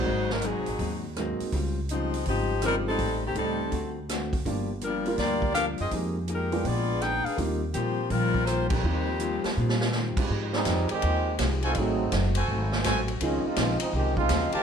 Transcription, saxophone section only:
X:1
M:4/4
L:1/8
Q:"Swing" 1/4=164
K:Fdor
V:1 name="Saxophone section"
[A,E_Gc] [_G,CEB] [G,CEA]3 z3 | z2 [F,A,CE]2 [F,CEG]2 [G,CEB] [G,CE=A]- | [G,CE=A] [E,=A,CG] [G,CEA]3 z3 | z2 [G,DFB]2 [B,FGd]2 [DGBf] [CFAe] |
z2 [A,EGB]2 [_CFAd]2 [EA_cg] [DAcf] | z2 [F,B,CG]2 [G,CFB]2 [B,FGc] [F,B,CG]- | [F,B,CG]6 z2 | z8 |
z8 | z8 |]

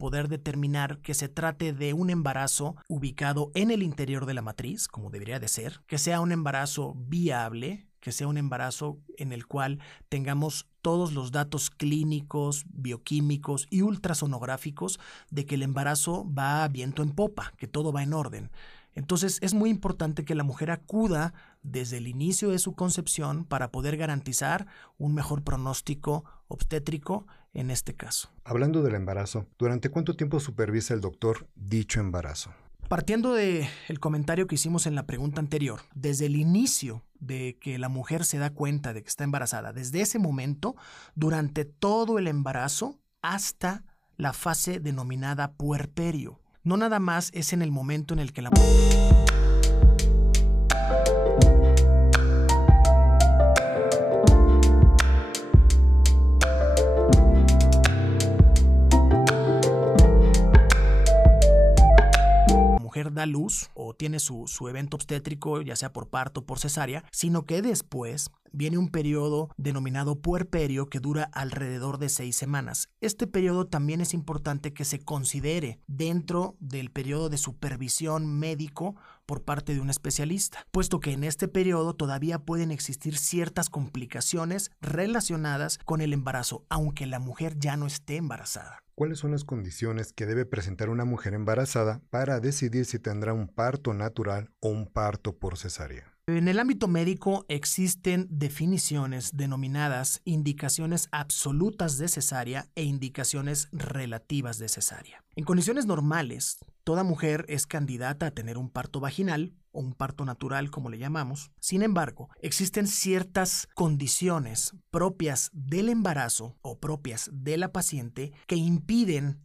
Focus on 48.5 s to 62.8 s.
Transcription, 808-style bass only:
X:1
M:4/4
L:1/16
Q:"Swing 16ths" 1/4=84
K:Gdor
V:1 name="808-style bass" clef=bass
G,,,2 F,,, G,,,4 G,,,8- G,,, | C,,6- C,, C,,4- C,, z4 | C,,3 C,,2 z2 C,,8- C,, | C,,4 G,,3 C,,4 C,4- C, |
G,,,2 F,,, G,,,4 G,,,3 G,,,4 B,,, G,,, |]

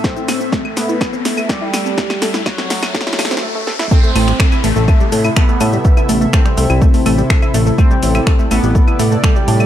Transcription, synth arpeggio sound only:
X:1
M:4/4
L:1/16
Q:1/4=124
K:Ador
V:1 name="Synth arpeggio sound"
A E A, C A, A, A E A, C A, A, A E A, C | A, A, A E A, C A, A, A E A, C A, A, A E | [A,A] [A,A] [A,A] [G,G] [A,A] [Ee] [A,A] [A,A] [A,A] [G,G] [A,A] [Ee] [A,A] [A,A] [A,A] [G,G] | [A,A] [Ee] [A,A] [A,A] [A,A] [G,G] [A,A] [Ee] [A,A] [A,A] [A,A] [G,G] [A,A] [Ee] [A,A] [A,A] |
[A,A] [G,G] [A,A] [Ee] [A,A] [A,A] [A,A] [G,G] [A,A] [Ee] [A,A] [A,A] [A,A] [G,G] [A,A] [Ee] |]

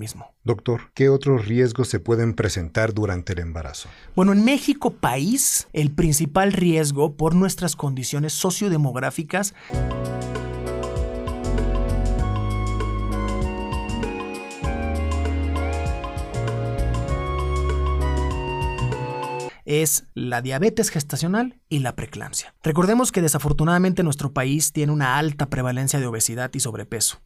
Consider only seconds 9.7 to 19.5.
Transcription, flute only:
X:1
M:4/4
L:1/8
Q:"Swing 16ths" 1/4=98
K:Db
V:1 name="Flute"
z8 | d'3 c' b2 a2 | =g f2 a2 z3 | d'3 _c' b2 =a2 |]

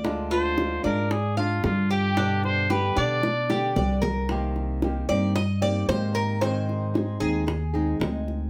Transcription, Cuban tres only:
X:1
M:4/4
L:1/8
Q:1/4=113
K:Cm
V:1 name="Cuban tres"
d F2 d2 f2 G | D2 G D2 G d B | z3 d e d c B | c3 A3 z2 |]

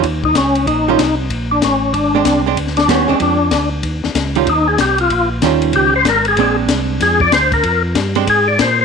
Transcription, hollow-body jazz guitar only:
X:1
M:4/4
L:1/8
Q:"Swing" 1/4=189
K:Bbmix
V:1 name="Hollow-body jazz guitar"
z4 z [E,G,_DF] z2 | z4 z [A,CD]2 [A,CD] | z2 [G,_C_D] [A,=C=D]2 z3 | z3 [E,G,_DF] z4 |
z2 [E,G,_DF]3 z3 | [A,CD]4- [A,CD] z3 | z3 [A,CD] z4 |]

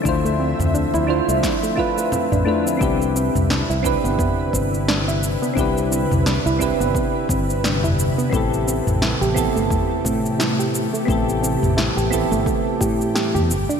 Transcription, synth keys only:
X:1
M:4/4
L:1/8
Q:"Swing 16ths" 1/4=87
K:C
V:1 name="Synth keys"
[A,DEFc]3 [A,DEFc] z [A,DEFB]2 [A,DEFB] | [CDEGB]3 [CDEGB] z4 | [CDEGB]3 [CDEGB] z4 | [B,CEGA]3 [B,CEGA] z4 |
[B,CEGA]3 [B,CEGA] z4 |]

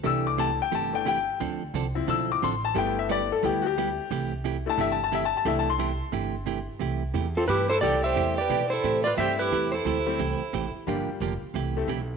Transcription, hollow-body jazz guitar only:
X:1
M:4/4
L:1/16
Q:"Swing" 1/4=177
K:C
V:1 name="Hollow-body jazz guitar"
[C,E,A,EG]2 z2 [C,E,A,EG] z3 [C,E,A,EG]2 z2 [C,E,A,EG] z3 | [D,F,CDA]2 z2 [D,F,CDA] z3 [D,F,CDA]2 z2 [D,F,CDA] z3 | [G,B,EG]2 z2 [G,B,EG] z3 [G,B,EG]2 z2 [G,B,EG] z3 | [C,E,A,EG]2 z2 [C,E,A,EG] z3 [C,E,A,EG]2 z2 [C,E,A,EG] z3 |
[C,E,A,EG]2 z2 [C,E,A,EG] z3 [C,E,A,EG]2 z2 [C,E,A,EG] z3 | [C,E,A,EG]2 z2 [C,E,A,EG] z3 [C,E,A,EG]2 z2 [C,E,A,EG] z3 | [C,E,A,EG]2 z2 [C,E,A,EG] z3 [C,E,A,EG]2 z2 [C,E,A,EG] z3 | [C,E,A,EG]2 z2 [C,E,A,EG] z3 [C,E,A,EG]2 z2 [C,E,A,EG] z3 |
[D,F,_B,DG]2 z2 [D,F,B,DG] z3 [C,E,A,EG]2 z2 [C,E,A,EG] z3 |]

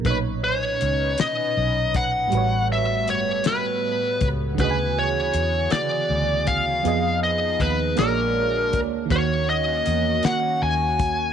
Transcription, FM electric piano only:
X:1
M:6/8
L:1/8
Q:3/8=53
K:B
V:1 name="FM electric piano"
[A,,B,,Dc]6 | [=A,,=G,FBc]6 | [C,=D,FG^dg]6 | [=F,_C_A_e]3 [^A,^FG^c=d]3 |
[D,A,Fc]6 |]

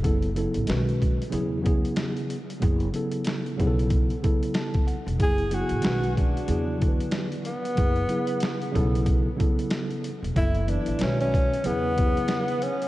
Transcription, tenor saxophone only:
X:1
M:4/4
L:1/16
Q:"Swing 16ths" 1/4=93
K:Bdor
V:1 name="Tenor saxophone"
z16 | z16 | G2 F4 D6 z2 B,2- | B,6 z8 z2 |
E2 D2 C C3 B,6 C2 |]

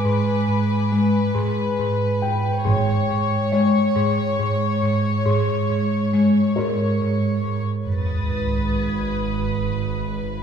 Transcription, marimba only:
X:1
M:3/4
L:1/8
Q:1/4=69
K:G#m
V:1 name="Marimba" clef=bass
G,, G,, G, G,, G,, G,, | G,, G,, G, G,, G,, G,, | G,, G,, G, G,, G,, G,, | z6 |]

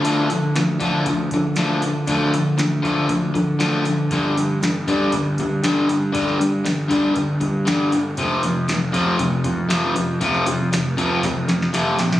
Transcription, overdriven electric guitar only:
X:1
M:4/4
L:1/8
Q:1/4=118
K:Dm
V:1 name="Overdriven electric guitar" clef=bass
[D,F,A,] [D,F,] [D,F,] [D,F,A,] [D,F,] [D,F,] [D,F,A,] [D,F,] | [D,F,A,] [D,F,] [D,F,] [D,F,A,] [D,F,] [D,F,] [D,F,A,] [D,F,] | [G,,D,G,] [G,,D,] [G,,D,] [G,,D,G,] [G,,D,] [G,,D,] [G,,D,G,] [G,,D,] | [G,,D,G,] [G,,D,] [G,,D,] [G,,D,G,] [G,,D,] [G,,D,] [G,,D,G,] [G,,D,] |
[F,,C,F,] [F,,C,] [F,,C,] [F,,C,F,] [F,,C,] [F,,C,] [F,,C,F,] [F,,C,] | [F,,C,F,] [F,,C,] [F,,C,] [F,,C,F,] [F,,C,] [F,,C,] [F,,C,F,] [F,,C,] |]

